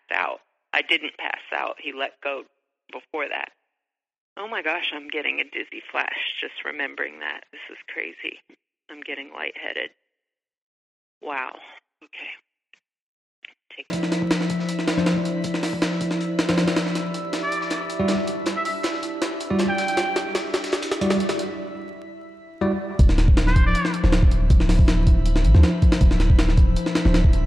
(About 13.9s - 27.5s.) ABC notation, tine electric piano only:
X:1
M:4/4
L:1/16
Q:1/4=159
K:Dm
V:1 name="Tine electric piano"
z8 z3 [F,DEc] z4 | z8 z3 [F,DEc] z4 | z8 z3 [G,E^Fd] z4 | z8 z3 [G,E^Fd] z4 |
z8 z3 [G,E^Fd] z4 | z12 [G,E^Fd] z3 | z8 z3 [F,DEc] z4 | z8 z3 [F,DEc] z4 |
z8 z3 [F,DEc] z4 |]